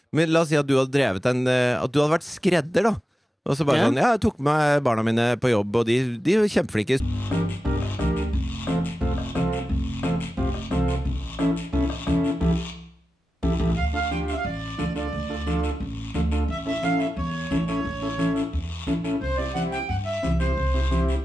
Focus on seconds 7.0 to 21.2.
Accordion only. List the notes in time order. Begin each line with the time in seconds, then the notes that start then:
13.77 F5
13.95 F5
14.11 G5
14.29 E5 F5
14.37 F5
14.46 D5
14.97 D5
16.50 E5
16.67 E5
16.84 F5
17.00 E5
17.17 C#5
17.68 C#5
19.22 C5
19.37 D5
19.55 F#5
19.72 G5
19.89 F#5
20.05 E5
20.40 C5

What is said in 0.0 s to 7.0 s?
Men la oss si at du hadde drevet en eh, At du hadde vært skredder, da. Og så bare Ja. sånn Ja, jeg tok med barna mine på jobb, og de, de var kjempeflinke.